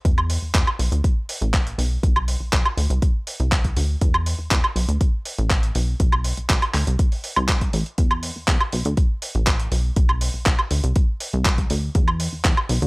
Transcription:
0.05 analog synth bass E2, kick, closed hi-hat
0.18 high woodblock
0.30 open hi-hat
0.42 analog synth bass E2
0.55 analog synth bass E2, kick, clap, closed hi-hat
0.67 high woodblock
0.79 analog synth bass B1, open hi-hat
0.92 analog synth bass D2, closed hi-hat
1.04 kick, closed hi-hat
1.29 open hi-hat
1.41 analog synth bass A1, closed hi-hat
1.54 kick, clap, closed hi-hat
1.67 closed hi-hat
1.78 analog synth bass B1, open hi-hat
2.03 analog synth bass B1, kick, closed hi-hat
2.16 high woodblock
2.28 open hi-hat
2.40 analog synth bass B1
2.53 analog synth bass B1, kick, clap, closed hi-hat
2.65 high woodblock
2.77 analog synth bass D2, open hi-hat
2.90 analog synth bass C2, closed hi-hat
3.02 kick, closed hi-hat
3.27 open hi-hat
3.40 analog synth bass C2, closed hi-hat
3.52 kick, clap, closed hi-hat
3.64 kick, closed hi-hat
3.77 analog synth bass D2, open hi-hat
4.01 analog synth bass E2, kick, closed hi-hat
4.14 high woodblock
4.26 open hi-hat
4.39 analog synth bass E2
4.51 analog synth bass E2, kick, clap, closed hi-hat
4.64 high woodblock
4.76 analog synth bass B1, open hi-hat
4.89 analog synth bass D2, closed hi-hat
5.01 kick, closed hi-hat
5.25 open hi-hat
5.38 analog synth bass A1, closed hi-hat
5.50 kick, clap, closed hi-hat
5.63 closed hi-hat
5.75 analog synth bass B1, open hi-hat
6.00 analog synth bass B1, kick, closed hi-hat
6.12 high woodblock
6.24 open hi-hat
6.37 analog synth bass B1, closed hi-hat
6.50 analog synth bass B1, kick, clap, closed hi-hat
6.62 closed hi-hat, high woodblock
6.74 analog synth bass D2, clap, open hi-hat
6.87 analog synth bass C2, closed hi-hat
6.99 kick, closed hi-hat
7.12 open hi-hat
7.24 open hi-hat
7.36 analog synth bass C2, closed hi-hat, high woodblock
7.48 kick, clap, closed hi-hat
7.61 kick, closed hi-hat
7.73 analog synth bass A1, open hi-hat
7.86 closed hi-hat
7.98 analog synth bass E2, kick, closed hi-hat
8.11 high woodblock
8.23 open hi-hat
8.36 analog synth bass E2
8.48 analog synth bass E2, kick, clap, closed hi-hat
8.60 high woodblock
8.72 analog synth bass B1, open hi-hat
8.85 analog synth bass D2, closed hi-hat
8.97 kick, closed hi-hat
9.22 open hi-hat
9.35 analog synth bass A1, closed hi-hat
9.47 kick, clap, closed hi-hat
9.60 closed hi-hat
9.72 analog synth bass B1, open hi-hat
9.96 analog synth bass B1, kick, closed hi-hat
10.09 high woodblock
10.21 open hi-hat
10.34 analog synth bass B1
10.46 analog synth bass B1, kick, clap, closed hi-hat
10.59 high woodblock
10.71 analog synth bass D2, open hi-hat
10.84 analog synth bass C2, closed hi-hat
10.96 kick, closed hi-hat
11.20 open hi-hat
11.33 analog synth bass C2, closed hi-hat
11.45 kick, clap, closed hi-hat
11.58 kick, closed hi-hat
11.70 analog synth bass D2, open hi-hat
11.95 analog synth bass E2, kick, closed hi-hat
12.08 high woodblock
12.20 open hi-hat
12.33 analog synth bass E2
12.45 analog synth bass E2, kick, clap, closed hi-hat
12.57 high woodblock
12.69 analog synth bass B1, open hi-hat
12.82 analog synth bass D2, closed hi-hat

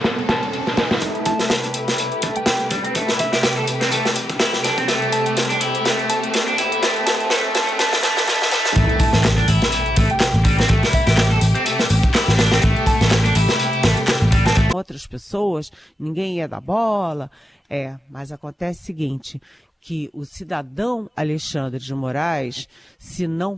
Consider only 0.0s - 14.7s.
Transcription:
Already playing: string section C3 A3 B3 A4, riser
0.04 snare, closed hi-hat
0.18 closed hi-hat
0.29 synth bell A5, snare, closed hi-hat
0.43 closed hi-hat
0.53 closed hi-hat
0.67 snare, closed hi-hat
0.77 snare, closed hi-hat
0.91 snare, closed hi-hat
1.02 string section C3 A3 G4 B4, overdriven electric guitar A3, kick, closed hi-hat, riser
1.15 closed hi-hat
1.25 synth bell A5, kick, closed hi-hat
1.39 snare, closed hi-hat
1.50 snare, closed hi-hat
1.64 overdriven electric guitar D4, closed hi-hat
1.74 overdriven electric guitar E4, closed hi-hat
1.88 snare, closed hi-hat
1.98 closed hi-hat
2.12 closed hi-hat
2.22 overdriven electric guitar A3, kick, closed hi-hat
2.36 synth bell G5, closed hi-hat
2.46 synth bell G5, snare, closed hi-hat
2.60 closed hi-hat
2.71 overdriven electric guitar G3, kick, closed hi-hat
2.84 overdriven electric guitar C4, closed hi-hat
2.95 overdriven electric guitar A3, kick, closed hi-hat
3.08 overdriven electric guitar E4, snare, closed hi-hat
3.19 synth bell E5, kick, closed hi-hat
3.33 overdriven electric guitar G4, synth bell E5, snare, closed hi-hat
3.43 overdriven electric guitar G4, snare, closed hi-hat
3.57 overdriven electric guitar A4, closed hi-hat
3.67 closed hi-hat
3.81 overdriven electric guitar C4, snare, closed hi-hat
3.92 overdriven electric guitar A3, closed hi-hat
4.05 snare, closed hi-hat
4.16 closed hi-hat
4.29 kick, closed hi-hat
4.40 overdriven electric guitar E4, snare, closed hi-hat
4.53 snare, closed hi-hat
4.64 overdriven electric guitar D4, snare, closed hi-hat
4.78 overdriven electric guitar C4, kick, closed hi-hat
4.88 overdriven electric guitar A3, string section C4, snare, closed hi-hat
5.02 closed hi-hat
5.12 synth bell A5, closed hi-hat
5.26 closed hi-hat
5.37 snare, closed hi-hat
5.50 overdriven electric guitar D4, closed hi-hat
5.61 overdriven electric guitar E4, closed hi-hat
5.75 closed hi-hat
5.85 overdriven electric guitar A3, snare, closed hi-hat
5.99 closed hi-hat
6.10 synth bell A5, closed hi-hat
6.23 closed hi-hat
6.34 snare, closed hi-hat
6.48 overdriven electric guitar D4, closed hi-hat
6.58 overdriven electric guitar E4, closed hi-hat
6.72 closed hi-hat
6.82 overdriven electric guitar A3, snare, closed hi-hat
6.96 closed hi-hat
7.06 synth bell A5, snare, closed hi-hat
7.20 closed hi-hat
7.30 overdriven electric guitar A3, snare, closed hi-hat
7.44 closed hi-hat
7.55 synth bell A5, snare, closed hi-hat
7.69 closed hi-hat
7.79 overdriven electric guitar A3, synth bell A5, snare, closed hi-hat
7.93 snare, closed hi-hat
8.03 overdriven electric guitar A3, synth bell A5, snare, closed hi-hat
8.17 snare, closed hi-hat
8.27 overdriven electric guitar A3, synth bell A5, snare, closed hi-hat
8.41 snare, closed hi-hat
8.51 overdriven electric guitar A3, synth bell A5, snare, closed hi-hat
8.65 snare, closed hi-hat
8.75 picked electric bass A1, string section C3 A3 G4, overdriven electric guitar A3, kick, closed hi-hat, impact
8.89 closed hi-hat
8.99 synth bell A5, kick, closed hi-hat, open hi-hat
9.13 picked electric bass A1, snare, closed hi-hat
9.24 snare, clap, closed hi-hat
9.38 overdriven electric guitar D4, closed hi-hat
9.48 picked electric bass A1, overdriven electric guitar E4, closed hi-hat, open hi-hat
9.62 snare, closed hi-hat
9.72 closed hi-hat
9.86 closed hi-hat
9.96 picked electric bass A1, overdriven electric guitar A3, kick, closed hi-hat, open hi-hat
10.10 synth bell G5, closed hi-hat
10.20 synth bell G5, snare, clap, closed hi-hat
10.34 picked electric bass A1, closed hi-hat
10.45 overdriven electric guitar G3, kick, closed hi-hat, open hi-hat
10.59 overdriven electric guitar C4, snare, closed hi-hat
10.69 picked electric bass A1, overdriven electric guitar A3, kick, closed hi-hat
10.83 overdriven electric guitar E4, snare, closed hi-hat
10.93 synth bell E5, kick, closed hi-hat, open hi-hat
11.07 picked electric bass A1, overdriven electric guitar G4, synth bell E5, snare, open hi-hat
11.17 overdriven electric guitar G4, snare, clap, closed hi-hat
11.31 overdriven electric guitar A4, closed hi-hat
11.41 picked electric bass A1, closed hi-hat, open hi-hat
11.55 overdriven electric guitar C4, closed hi-hat
11.66 overdriven electric guitar A3, closed hi-hat
11.79 snare, closed hi-hat
11.90 picked electric bass A1, closed hi-hat, open hi-hat
12.03 kick, closed hi-hat
12.14 overdriven electric guitar E4, snare, clap, closed hi-hat
12.28 picked electric bass A1, snare, closed hi-hat
12.39 overdriven electric guitar D4, snare, closed hi-hat, open hi-hat
12.52 overdriven electric guitar C4, snare, closed hi-hat
12.62 picked electric bass A1, overdriven electric guitar A3, kick, closed hi-hat
12.76 closed hi-hat
12.86 synth bell A5, kick, closed hi-hat, open hi-hat
13.01 picked electric bass A1, snare, closed hi-hat
13.10 snare, clap, closed hi-hat
13.25 overdriven electric guitar D4, closed hi-hat
13.35 picked electric bass A1, overdriven electric guitar E4, closed hi-hat, open hi-hat
13.49 snare, closed hi-hat
13.59 closed hi-hat
13.73 closed hi-hat
13.83 picked electric bass A1, overdriven electric guitar A3, snare, closed hi-hat, open hi-hat
13.97 closed hi-hat
14.08 snare, clap, closed hi-hat
14.22 picked electric bass A1, closed hi-hat
14.32 overdriven electric guitar G3, kick, closed hi-hat, open hi-hat
14.46 overdriven electric guitar C4, synth bell A5, snare, closed hi-hat
14.55 picked electric bass A1, overdriven electric guitar A3, kick, closed hi-hat
14.69 overdriven electric guitar E4, snare, closed hi-hat

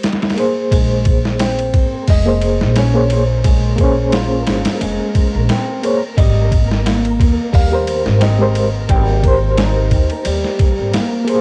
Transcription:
Already playing: reed electric piano G#3 G4 A#4 C5
0.03 snare, ride
0.12 snare, ride
0.22 snare, ride
0.30 snare, ride
0.34 reed electric piano A#3 G#4, ride
0.39 reed electric piano C5
0.72 upright bass A#1, clean electric guitar G#3, synth texture A#3 A#4, kick, ride
1.05 kick, ride
1.25 snare
1.39 clean electric guitar C4, felt piano C5, snare, ride
1.59 ride
1.74 upright bass G#1, kick, ride
2.07 upright bass F1, clean electric guitar G#3, felt piano D#5, kick, open hi-hat
2.26 reed electric piano A#3 G#4 C5
2.42 ride
2.61 upright bass A#1, snare
2.76 clean electric guitar C#4, felt piano C#5, snare, ride
2.94 reed electric piano A#3 G#4 C5 C#5
3.10 felt piano C5, ride
3.44 upright bass A#1, clean electric guitar G#3, kick, ride
3.76 reed electric piano A#3 G#4, kick, ride
3.81 reed electric piano C#4 C5
4.12 clean electric guitar F4, snare, ride
4.47 upright bass G#1, snare, ride
4.65 snare, ride
4.81 upright bass F1, clean electric guitar G#3, ride
5.15 kick, ride
5.35 upright bass A#1
5.49 clean electric guitar C4, snare, ride
5.82 reed electric piano A#3 G#4 C5 C#5, ride
6.17 upright bass G#1, clean electric guitar G3, felt piano D#5, kick, ride
6.52 kick, ride
6.71 snare
6.86 clean electric guitar A#3, snare, ride
7.05 ride
7.20 upright bass D#2, kick, ride
7.53 upright bass D#2, clean electric guitar G3, felt piano F5, kick, open hi-hat
7.72 reed electric piano G4 A#4 C5
7.88 ride
8.06 upright bass G#1, snare
8.21 clean electric guitar C4, felt piano D#5, snare, ride
8.39 reed electric piano G#3 G4 A#4 C5
8.55 ride
8.89 upright bass G#1, clean electric guitar G3, felt piano G5, kick, ride
9.23 reed electric piano G4 A#4, kick, ride
9.28 reed electric piano C5
9.57 clean electric guitar D#4, snare, ride
9.91 upright bass D#2, kick, ride
10.10 ride
10.25 upright bass D#2, clean electric guitar G3, ride
10.44 snare
10.59 kick, ride
10.79 upright bass G#1
10.94 clean electric guitar A#3, snare, ride
11.25 reed electric piano A#3 G#4, ride
11.29 reed electric piano C5

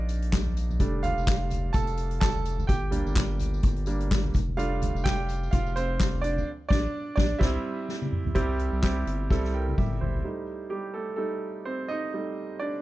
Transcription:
Already playing: analog synth bass A#1, grand piano A#3 C4 D4 D#4 F4 D5 D#5 F5
0.09 closed hi-hat, tambourine
0.22 closed hi-hat
0.33 kick, snare, clap, closed hi-hat, tambourine
0.46 floor tom
0.57 closed hi-hat, tambourine
0.70 floor tom, tambourine
0.80 analog synth bass F1, grand piano G3 A3 D4, kick, closed hi-hat, tambourine
1.03 grand piano F4 F5, closed hi-hat, floor tom, tambourine
1.17 analog synth bass F1, tambourine
1.27 kick, snare, clap, closed hi-hat, tambourine
1.50 closed hi-hat, floor tom, tambourine
1.73 analog synth bass F1, grand piano A4 A5, kick, closed hi-hat, tambourine
1.87 closed hi-hat, tambourine
1.97 closed hi-hat, tambourine
2.11 closed hi-hat
2.21 grand piano A4 A5, kick, snare, clap, closed hi-hat, tambourine
2.35 floor tom
2.45 closed hi-hat, tambourine
2.58 floor tom, tambourine
2.67 analog synth bass G1, grand piano G4 G5, kick, closed hi-hat, tambourine
2.91 grand piano G3 A#3 D4, closed hi-hat, floor tom, tambourine
3.06 analog synth bass G1, tambourine
3.15 kick, snare, clap, closed hi-hat, tambourine
3.39 closed hi-hat, floor tom, tambourine
3.54 tambourine
3.63 analog synth bass G1, kick, closed hi-hat, tambourine
3.76 closed hi-hat
3.86 grand piano G3 A#3 D4, closed hi-hat, tambourine
4.00 closed hi-hat
4.11 kick, snare, clap, closed hi-hat, tambourine
4.25 floor tom
4.34 analog synth bass F1, kick, closed hi-hat, tambourine
4.48 floor tom
4.57 grand piano G3 A3 D4 F4 F5, closed hi-hat, tambourine
4.82 closed hi-hat, floor tom, tambourine
4.94 analog synth bass F1, tambourine
5.04 grand piano G4 G5, kick, snare, clap, closed hi-hat, tambourine
5.29 closed hi-hat, tambourine
5.43 tambourine
5.51 analog synth bass F1, grand piano F4 F5, kick, closed hi-hat, tambourine
5.66 tambourine
5.76 grand piano C4 C5, closed hi-hat, tambourine
6.00 kick, snare, clap, closed hi-hat, tambourine
6.13 floor tom
6.21 grand piano D4 D5, closed hi-hat, tambourine
6.37 floor tom, tambourine
6.69 analog synth bass A#1, grand piano D4 D5, kick, snare, crash
7.16 analog synth bass A#1, grand piano D4 D5, kick, snare
7.39 analog synth bass C2, grand piano G3 C4 E4 E5, kick, snare, crash
7.88 snare
8.02 high tom
8.12 mid tom
8.25 floor tom
8.35 analog synth bass C2, grand piano C3 G3 C4 E4 G4, kick, closed hi-hat
8.59 closed hi-hat
8.72 analog synth bass C2
8.83 grand piano G3 C4 E4 G4, kick, snare, clap, closed hi-hat
9.07 analog synth bass G1, closed hi-hat
9.30 analog synth bass C2, grand piano G3 C4 E4 A4, kick, snare
9.44 snare
9.54 grand piano A#4 G5
9.68 high tom
9.78 analog synth bass G1, grand piano G4 E5, kick, mid tom
10.01 analog synth bass G1, grand piano E4 C5, floor tom
10.15 floor tom
10.24 grand piano G3 A3 D#4
10.70 grand piano G3 G4
10.94 grand piano A3 A4
11.16 grand piano G3 A3 D#4 A4
11.65 grand piano C4 C5
11.88 grand piano D#4 D#5
12.14 grand piano G3 A3 D#4
12.59 grand piano D4 D5

